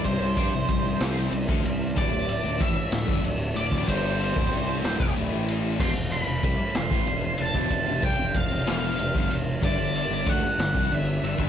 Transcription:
Already playing: string section C3 G3 G4 C5
0.04 fingered electric bass C2, distorted electric guitar C3 G3, lead electric guitar C5, kick, ride
0.20 fingered electric bass C2, distorted electric guitar C3 G3
0.37 fingered electric bass G2, distorted electric guitar G3 D4, kick, ride
0.53 fingered electric bass C2, distorted electric guitar C3 G3
0.69 fingered electric bass C2, distorted electric guitar C3 G3, kick, ride
0.84 fingered electric bass C2, distorted electric guitar C3 G3
1.00 fingered electric bass C2, distorted electric guitar C3 G3 C4, snare, ride
1.31 fingered electric bass C2, distorted electric guitar C3 G3, ride
1.48 fingered electric bass D2, distorted electric guitar D3 A3, kick
1.64 fingered electric bass C2, distorted electric guitar C3 G3, ride
1.95 fingered electric bass D1, distorted electric guitar D2 A2, string section D3 A3 F#4 D5, lead electric guitar D5, kick, ride
2.12 fingered electric bass D1, distorted electric guitar D2 A2
2.29 ride
2.43 fingered electric bass D1, distorted electric guitar D2 A2
2.59 fingered electric bass A1, distorted electric guitar A2 E3, lead electric guitar E5, kick, ride
2.75 muted distorted electric guitar stroke, muted fingered electric bass stroke
2.91 fingered electric bass D1, distorted electric guitar D2 A2, snare, ride
3.06 fingered electric bass G1, distorted electric guitar G2 D3, kick
3.23 fingered electric bass D1, distorted electric guitar D2 A2, ride
3.55 fingered electric bass D1, distorted electric guitar D2 A2, lead electric guitar D5, ride
3.71 fingered electric bass D1, distorted electric guitar D2 A2, kick
3.87 fingered electric bass G1, distorted electric guitar G2 D3 G3, lead electric guitar C5, kick, ride
4.21 ride
4.35 fingered electric bass D1, distorted electric guitar D2 A2, kick
4.51 fingered electric bass C2, distorted electric guitar C3 G3 C4, ride
4.83 fingered electric bass D1, distorted electric guitar D2 A2, snare, ride
4.99 fingered electric bass F1, distorted electric guitar F2 C3, kick
5.15 fingered electric bass D1, distorted electric guitar D2 A2, ride
5.32 fingered electric bass A1, distorted electric guitar A2 E3 A3
5.48 ride
5.78 fingered electric bass E1, distorted electric guitar E2 B2, string section C5 F5, lead electric guitar C6, kick, crash
5.96 fingered electric bass E1, distorted electric guitar F2 C3
6.12 lead electric guitar B5, ride
6.27 fingered electric bass E1, distorted electric guitar F2 C3
6.43 fingered electric bass C2, distorted electric guitar C3 G3, lead electric guitar B5, kick, ride
6.59 muted distorted electric guitar stroke, muted fingered electric bass stroke
6.75 fingered electric bass E1, distorted electric guitar F2 C3, lead electric guitar C6, snare, ride
6.91 fingered electric bass A1, distorted electric guitar A2 E3, kick
7.07 fingered electric bass E1, distorted electric guitar F2 C3, ride
7.38 fingered electric bass E1, distorted electric guitar F2 C3, lead electric guitar A5, ride
7.55 fingered electric bass E1, distorted electric guitar E2 B2, kick
7.70 distorted electric guitar F2 C3, kick, ride
7.87 fingered electric bass E1, distorted electric guitar F2 C3
8.02 fingered electric bass C2, distorted electric guitar C3 G3, lead electric guitar G5, kick, ride
8.18 fingered electric bass E1, distorted electric guitar F2 C3
8.34 fingered electric bass E1, distorted electric guitar F2 C3, lead electric guitar F5, kick, ride
8.50 fingered electric bass E1, distorted electric guitar F2 C3
8.66 fingered electric bass E1, distorted electric guitar E2 B2 E3, lead electric guitar F5, snare, ride
8.98 fingered electric bass E1, distorted electric guitar F2 C3, ride
9.15 fingered electric bass G1, distorted electric guitar G2 D3, kick
9.30 fingered electric bass E1, distorted electric guitar F2 C3, ride
9.61 fingered electric bass G1, distorted electric guitar G2 D3, string section D3 G3 G4 D5, lead electric guitar D5, kick, ride
9.78 fingered electric bass G1, distorted electric guitar G2 D3
9.95 ride
10.11 fingered electric bass G1, distorted electric guitar G2 D3
10.26 fingered electric bass D2, distorted electric guitar D3 A3, lead electric guitar F#5, kick, ride
10.42 muted distorted electric guitar stroke, muted fingered electric bass stroke
10.58 fingered electric bass G1, distorted electric guitar G2 D3, snare, ride
10.75 fingered electric bass C2, distorted electric guitar C3 G3, kick
10.91 fingered electric bass G1, distorted electric guitar G2 D3, lead electric guitar E5, ride
11.22 fingered electric bass G1, distorted electric guitar G2 D3, lead electric guitar E5, ride
11.36 fingered electric bass G1, distorted electric guitar G2 D3, kick

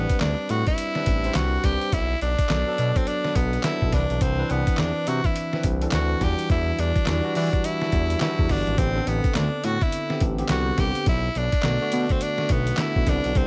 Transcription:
Already playing: tine electric piano G3 C4 D4 B4, tenor saxophone B3
0.09 kick, closed hi-hat
0.20 analog synth bass D2, tenor saxophone D4, snare, clap, closed hi-hat
0.49 analog synth bass A2, tenor saxophone F#4, closed hi-hat
0.66 tenor saxophone E4, kick, closed hi-hat
0.78 closed hi-hat
0.95 tine electric piano G3 C4 D4 B4, snare
1.06 analog synth bass A1, kick, closed hi-hat
1.24 tine electric piano G3 C4 D4 C5, closed hi-hat
1.34 analog synth bass C2, tenor saxophone F#4, snare, clap, closed hi-hat
1.64 analog synth bass C2, tine electric piano G3 C4 D4 B4, tenor saxophone G4, kick, snare, closed hi-hat
1.81 closed hi-hat
1.92 analog synth bass B1, tenor saxophone E4, kick, closed hi-hat
2.21 analog synth bass B1, tenor saxophone D4, closed hi-hat
2.38 kick, closed hi-hat
2.49 analog synth bass B1, tine electric piano F#3 B3 D4 A4, snare, clap, closed hi-hat
2.67 tine electric piano F#3 B3 D4 A4
2.78 analog synth bass B2, closed hi-hat
2.96 tenor saxophone C4, kick, closed hi-hat
3.07 tenor saxophone D4, closed hi-hat
3.24 tine electric piano F#3 B3 D4 B4, snare
3.35 analog synth bass B1, tenor saxophone B3, kick, closed hi-hat
3.53 closed hi-hat
3.63 tine electric piano F#3 B3 D4 A4, tenor saxophone E4, snare, clap, closed hi-hat
3.82 analog synth bass B1, kick
3.92 analog synth bass C2, tine electric piano E3 C4 D4 B4, tenor saxophone D4, kick, snare, closed hi-hat
4.10 analog synth bass B1, closed hi-hat
4.21 analog synth bass C2, tenor saxophone C4, kick, closed hi-hat
4.38 tine electric piano E3 C4 D4 B4
4.50 analog synth bass C2, tenor saxophone B3, closed hi-hat
4.67 kick, closed hi-hat
4.77 analog synth bass E2, tenor saxophone D4, snare, clap, closed hi-hat
5.07 analog synth bass C3, tenor saxophone F#4, closed hi-hat
5.24 tenor saxophone E4, kick, closed hi-hat
5.36 closed hi-hat
5.53 tine electric piano E3 C4 D4 B4, snare
5.63 analog synth bass C2, kick, closed hi-hat
5.81 tine electric piano E3 C4 D4 A4, closed hi-hat
5.91 analog synth bass D2, tenor saxophone F#4, snare, clap, closed hi-hat
6.21 analog synth bass E2, tine electric piano E3 G3 D4 F#4, tenor saxophone G4, kick, snare, closed hi-hat
6.39 closed hi-hat
6.50 analog synth bass E2, tenor saxophone E4, kick, closed hi-hat
6.79 analog synth bass E2, tenor saxophone D4, closed hi-hat
6.96 kick, closed hi-hat
7.06 analog synth bass E2, tine electric piano E3 G3 D4 F#4, snare, clap, closed hi-hat
7.24 tine electric piano E3 G3 D4 F#4
7.35 analog synth bass E3, tenor saxophone D4, open hi-hat
7.53 kick, closed hi-hat
7.64 tenor saxophone E4, closed hi-hat
7.81 tine electric piano E3 G3 D4 F#4, snare
7.92 analog synth bass E2, kick, closed hi-hat
8.10 closed hi-hat
8.20 tine electric piano E3 G3 D4 F#4, tenor saxophone E4, snare, clap, closed hi-hat
8.39 analog synth bass E2, kick
8.49 analog synth bass G1, tenor saxophone D4, kick, snare, open hi-hat
8.67 analog synth bass G#1, closed hi-hat
8.78 analog synth bass A1, tine electric piano D3 B3 C4 G4, tenor saxophone C4, kick, closed hi-hat
8.95 tine electric piano D3 B3 C4 A4
9.07 analog synth bass A1, tenor saxophone B3, closed hi-hat
9.24 kick, closed hi-hat
9.35 analog synth bass D2, tenor saxophone D4, snare, clap, closed hi-hat
9.64 analog synth bass A2, tenor saxophone F#4, closed hi-hat
9.81 tenor saxophone E4, kick, closed hi-hat
9.92 closed hi-hat
10.10 tine electric piano D3 B3 C4 G4, snare
10.20 analog synth bass A1, kick, closed hi-hat
10.38 tine electric piano D3 B3 C4 G4, closed hi-hat
10.49 analog synth bass C2, tenor saxophone F#4, snare, clap, closed hi-hat
10.78 analog synth bass C2, tine electric piano D3 B3 C4 G4, tenor saxophone G4, kick, snare, closed hi-hat
10.95 closed hi-hat
11.06 analog synth bass B1, tenor saxophone E4, kick, closed hi-hat
11.35 analog synth bass B1, tenor saxophone D4, closed hi-hat
11.52 kick, closed hi-hat
11.63 analog synth bass B1, tine electric piano D3 A3 B3 F#4, snare, clap, closed hi-hat
11.81 tine electric piano D3 A3 B3 F#4
11.92 analog synth bass B2, closed hi-hat
12.09 tenor saxophone C4, kick, closed hi-hat
12.21 tenor saxophone D4, closed hi-hat
12.38 tine electric piano D3 A3 B3 F#4, snare
12.49 analog synth bass B1, tenor saxophone B3, kick, closed hi-hat
12.67 closed hi-hat
12.77 tine electric piano D3 A3 B3 A4, tenor saxophone E4, snare, clap, closed hi-hat
12.96 analog synth bass B1, kick
13.07 analog synth bass C2, tine electric piano D3 B3 C4 E4, tenor saxophone D4, kick, snare, closed hi-hat
13.24 analog synth bass B1, closed hi-hat
13.35 analog synth bass C2, tenor saxophone C4, kick, closed hi-hat

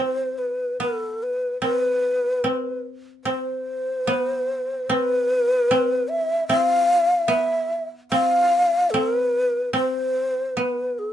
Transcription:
Already playing: koto C4 E4
0.00 shakuhachi C5
0.38 shakuhachi B4
0.80 koto B3, shakuhachi A4
1.23 shakuhachi B4
1.62 koto C4, shakuhachi B4
2.44 koto C4
3.25 koto C4, shakuhachi C5
4.07 koto B3
4.89 koto C4, shakuhachi B4
5.71 koto C4
6.08 shakuhachi E5
6.48 koto C4, shakuhachi F5
7.28 koto B3, shakuhachi E5
8.12 koto C4, shakuhachi F5
8.90 koto C4, shakuhachi A4
9.15 shakuhachi B4
9.73 koto C4, shakuhachi C5
10.57 koto B3, shakuhachi B4
10.99 shakuhachi A4

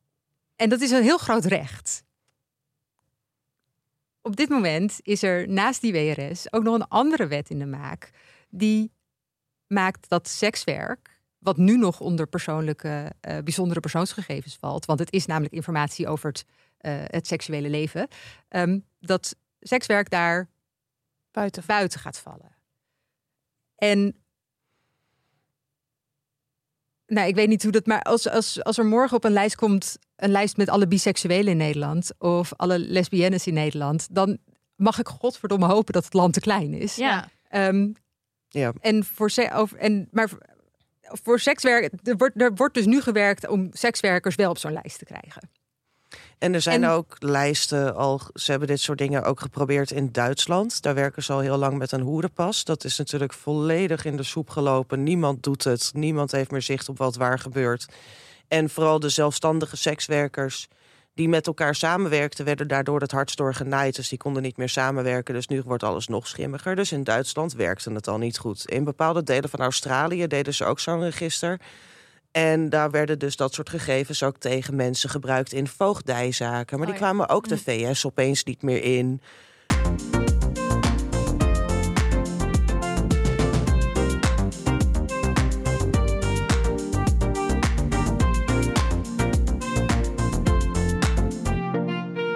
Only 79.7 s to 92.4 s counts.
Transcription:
Already playing: ambient pad C3 F3 A#3 D4, synth stab A#3 C4 D4 F4 A#4
79.71 horn section C5, kick, clap, closed hi-hat, shaker
79.85 analog synth bass F2, closed hi-hat, shaker
79.99 open hi-hat, shaker
80.13 analog synth bass A#1, synth stab A#3 C4 D4 F4 A#4, horn section A#4, closed hi-hat, shaker
80.27 kick, closed hi-hat, shaker
80.41 analog synth bass C2, closed hi-hat, shaker
80.56 horn section C5, open hi-hat, shaker
80.70 analog synth bass A#1, closed hi-hat, shaker
80.84 analog synth bass A#2, synth stab A#3 C4 D4 F4 A#4, kick, clap, closed hi-hat, shaker
80.99 closed hi-hat, shaker
81.13 analog synth bass A#1, horn section C5, open hi-hat, shaker
81.27 analog synth bass E1, closed hi-hat, shaker
81.41 analog synth bass F1, ambient pad C3 A3 F4, synth stab A3 C4 F4 A4 C5, horn section D#5, kick, closed hi-hat, shaker
81.55 closed hi-hat, shaker
81.69 analog synth bass F1, horn section A4, open hi-hat, shaker
81.83 closed hi-hat, shaker
81.97 horn section A4, kick, clap, closed hi-hat, shaker
82.11 analog synth bass G1, synth stab A3 C4 F4 A4 C5, closed hi-hat, shaker
82.25 open hi-hat, shaker
82.40 analog synth bass F1, horn section G4, closed hi-hat, shaker
82.54 kick, closed hi-hat, shaker
82.68 analog synth bass G1, synth stab A3 C4 F4 A4 C5, closed hi-hat, shaker
82.82 horn section F4, open hi-hat, shaker
82.97 analog synth bass A1, closed hi-hat, shaker
83.11 horn section A4, kick, snare, closed hi-hat, shaker
83.25 analog synth bass C2, snare, closed hi-hat, shaker
83.39 analog synth bass A#1, synth stab A3 C4 F4 A4 D5, snare, open hi-hat, shaker
83.53 analog synth bass B1, snare, closed hi-hat, shaker
83.67 analog synth bass C2, ambient pad D#3 G3 C4 G4, horn section C5, kick, closed hi-hat, shaker
83.82 closed hi-hat, shaker
83.96 analog synth bass C2, synth stab G3 C4 D#4 G4 C5, horn section A#4, open hi-hat, shaker
84.10 closed hi-hat, shaker
84.24 horn section C5, kick, clap, closed hi-hat, shaker
84.38 analog synth bass G2, closed hi-hat, shaker
84.52 open hi-hat, shaker
84.66 analog synth bass C2, synth stab G3 C4 D#4 G4 C5, horn section A#4, closed hi-hat, shaker
84.81 kick, closed hi-hat, shaker
84.95 analog synth bass D#2, closed hi-hat, shaker
85.09 horn section C5, open hi-hat, shaker
85.23 analog synth bass C2, closed hi-hat, shaker
85.37 analog synth bass C3, synth stab G3 C4 D#4 G4 C5, kick, clap, closed hi-hat, shaker
85.52 closed hi-hat, shaker
85.66 analog synth bass C2, horn section C5, open hi-hat, shaker
85.80 analog synth bass F#1, closed hi-hat, shaker
85.94 analog synth bass G1, ambient pad D3 A#3, synth stab G3 A#3 D4 G4 A#4, horn section D5, kick, closed hi-hat, shaker
86.08 closed hi-hat, shaker
86.22 analog synth bass G1, horn section A#4, open hi-hat, shaker
86.36 closed hi-hat, shaker
86.50 horn section A#4, kick, clap, closed hi-hat, shaker
86.64 analog synth bass A#1, synth stab G3 A#3 D4 G4 A#4, closed hi-hat, shaker
86.78 open hi-hat, shaker
86.93 analog synth bass G1, horn section G4, closed hi-hat, shaker
87.07 kick, closed hi-hat, shaker
87.21 analog synth bass A#1, synth stab G3 A#3 D4 G4 A#4, closed hi-hat, shaker
87.35 horn section G4, open hi-hat, shaker
87.49 analog synth bass C2, closed hi-hat, shaker
87.64 kick, clap, closed hi-hat, shaker
87.78 analog synth bass D2, closed hi-hat, shaker
87.92 analog synth bass G#1, synth stab G3 A#3 D4 G4 A#4, horn section G4, open hi-hat, shaker
88.06 analog synth bass A1, closed hi-hat, shaker
88.20 analog synth bass A#1, ambient pad C3 F3 D4, horn section C5, kick, closed hi-hat, shaker
88.34 closed hi-hat, shaker
88.48 analog synth bass A#1, synth stab A#3 C4 D4 F4 A#4, horn section A#4, open hi-hat, shaker
88.63 closed hi-hat, shaker
88.77 horn section C5, kick, clap, closed hi-hat, shaker
88.91 analog synth bass F2, closed hi-hat, shaker
89.05 open hi-hat, shaker
89.19 analog synth bass A#1, synth stab A#3 C4 D4 F4 G4, horn section A#4, closed hi-hat, shaker
89.33 kick, closed hi-hat, shaker
89.47 analog synth bass C2, closed hi-hat, shaker
89.62 horn section C5, open hi-hat, shaker
89.76 analog synth bass A#1, closed hi-hat, shaker
89.90 analog synth bass A#2, synth stab A#3 C4 D4 F4 A#4, kick, clap, closed hi-hat, shaker
90.04 closed hi-hat, shaker
90.18 analog synth bass A#1, horn section C5, open hi-hat, shaker
90.33 analog synth bass E1, closed hi-hat, shaker
90.46 analog synth bass F1, synth stab F3 A3 C4 F4 A4, ambient pad A3 F4, horn section C5, kick, closed hi-hat, shaker
90.61 closed hi-hat, shaker
90.75 analog synth bass F1, horn section A4, open hi-hat, shaker
90.89 closed hi-hat, shaker
91.03 horn section A4, kick, clap, closed hi-hat, shaker
91.17 analog synth bass G1, synth stab F3 A3 C4 F4 A4, closed hi-hat, shaker
91.31 open hi-hat, shaker
91.46 analog synth bass F1, horn section G4, closed hi-hat, shaker
91.59 ambient pad D3 F3 A#3
91.74 synth stab F3 A#3 D4 F4 A#4
91.88 horn section F4
92.16 horn section A#4

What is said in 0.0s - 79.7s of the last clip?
En dat is een heel groot recht. Op dit moment is er naast die WRS ook nog een andere wet in de maak die maakt dat sekswerk, wat nu nog onder persoonlijke, eh, bijzondere persoonsgegevens valt, want het is namelijk informatie over het, het seksuele leven, ehm, dat sekswerk daar buiten. buiten gaat vallen. En nou, ik weet niet hoe dat, maar als, als, als er morgen op een lijst komt, een lijst met alle biseksuelen in Nederland of alle lesbiennes in Nederland, dan mag ik godverdomme hopen dat het land te klein is. Ja. Ehm, Ja. en voor over, en, maar voor- voor sekswerk, er wordt, er wordt dus nu gewerkt om sekswerkers wel op zo'n lijst te krijgen. En er zijn En- ook lijsten al. Ze hebben dit soort dingen ook geprobeerd in Duitsland. Daar werken ze al heel lang met een hoerenpas. Dat is natuurlijk volledig in de soep gelopen. Niemand doet het. Niemand heeft meer zicht op wat waar gebeurt. En vooral de zelfstandige sekswerkers die met elkaar samenwerkten, werden daardoor het hardst door genaaid. Dus die konden niet meer samenwerken. Dus nu wordt alles nog schimmiger. Dus in Duitsland werkte het al niet goed. In bepaalde delen van Australië deden ze ook zo'n register. En daar werden dus dat soort gegevens ook tegen mensen gebruikt in voogdijzaken. Maar die Oh ja. kwamen ook de VS opeens niet meer in.